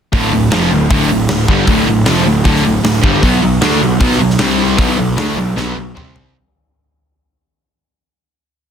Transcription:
0.13 D1 D2 A2 D3, kick, open hi-hat
0.30 D1 D2 A2
0.51 F1 F2 C3 F3, snare
0.71 D1 D2 A2
0.89 D1 D2 A2 D3, kick, open hi-hat
1.09 D1 D2 A2
1.29 D1 D2 A2, snare, open hi-hat
1.48 G1 G2 D3 G3, kick
1.67 D1 D2 A2 D3, kick, open hi-hat
1.86 D1 D2 A2
2.06 F1 F2 C3 F3, snare, open hi-hat
2.25 D1 D2 A2
2.44 D1 D2 A2 D3, kick, open hi-hat
2.55 snare
2.64 D1 D2 A2
2.83 D1 D2 A2, snare, open hi-hat
3.04 G1 G2 D3 G3, kick
3.23 B1 B2 F#3 B3, kick, open hi-hat
3.42 B1 B2 F#3
3.61 D2 D3 A3 D4, snare, open hi-hat
3.81 B1 B2 F#3
4.00 B1 B2 F#3 B3, kick, open hi-hat
4.11 snare
4.19 B1 B2 F#3
4.30 snare
4.39 C2 C3 G3 C4, snare, open hi-hat
4.77 B1 B2 F#3 B3, kick, open hi-hat
4.97 B1 B2 F#3
5.17 D2 D3 A3 D4, snare, open hi-hat
5.36 B1 B2 F#3
5.57 B1 B2 F#3 B3, snare
5.76 B1 B2 F#3
5.95 C2 C3 G3 C4, mid tom
6.16 floor tom

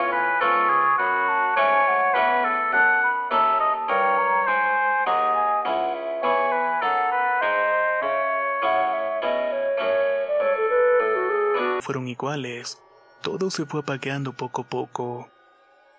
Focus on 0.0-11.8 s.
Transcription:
Already playing: A2 B3 C#4 F4 C#5 F5
0.13 B4 G#5
0.40 G#2 B3 C#4 F4 A4 C#6
0.70 G#4
0.98 F#2 F#4 B5
1.28 A5
1.56 G#2 A3 C#4 F#4 C#5 G#5
1.88 F#5
2.14 E2 A3 C#4 F#4 B4
2.45 A4
2.72 F#2 F#5 A5
3.03 B5
3.31 D#2 C#4 D#4 A4 E5 A5
3.60 D#5
3.88 G2 D#4 A#4 C#5 G5
4.18 A#5
4.47 G#2 G#3 C5 G#5
5.06 D#2 D#4 F#4 G#4 D#5 F#5
5.35 G#5
5.64 C#2 C#4 E4 G#4 F#5
5.94 E5
6.23 E2 B3 E4 G#4 C#5 G#5
6.52 B4
6.82 F#2 D#4 A4 F#5
7.12 B4
7.41 G#2 G#3 D#4 G#4 C5 D#5
8.02 C#3 C#5 E5
8.62 A2 C#4 E4 G#4 F#5
8.93 E5
9.22 B2 C#4 E4 G#4 D#5
9.52 C#5
9.78 A3 C#4 F#4
9.82 F#2 C#5
10.28 D5
10.40 G#2 A4 C#5
10.57 A4
10.70 B4
11.00 A2 A4
11.15 F#4
11.29 G#4
11.54 B3 D4 F#4
11.58 B2 D4 F#4

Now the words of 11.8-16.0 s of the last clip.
fueron iguales. Todo se fue apagando poco a poco.